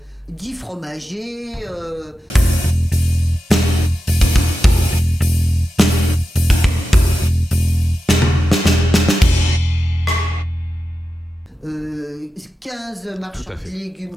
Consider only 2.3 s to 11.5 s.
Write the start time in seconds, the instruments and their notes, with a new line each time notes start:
2.35 picked electric bass E1, kick, open hi-hat
2.64 picked electric bass E1
2.92 picked electric bass E1, open hi-hat
3.50 picked electric bass E1, snare, open hi-hat
4.07 picked electric bass E1, open hi-hat
4.21 kick
4.36 kick
4.64 picked electric bass E1, kick, open hi-hat
4.93 picked electric bass E1
5.20 picked electric bass E1, open hi-hat
5.78 picked electric bass E1, snare, open hi-hat
6.36 picked electric bass E1, open hi-hat
6.50 kick
6.64 kick
6.93 picked electric bass E1, kick, open hi-hat
7.22 picked electric bass E1
7.51 picked electric bass E1, open hi-hat
8.09 picked electric bass E1, snare
8.22 high tom
8.52 snare
8.65 picked electric bass E1, snare
8.94 snare
9.09 snare
9.21 picked electric bass E1, kick, crash
10.07 cross-stick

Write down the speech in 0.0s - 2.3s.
Euh, 10 fromagers, euh,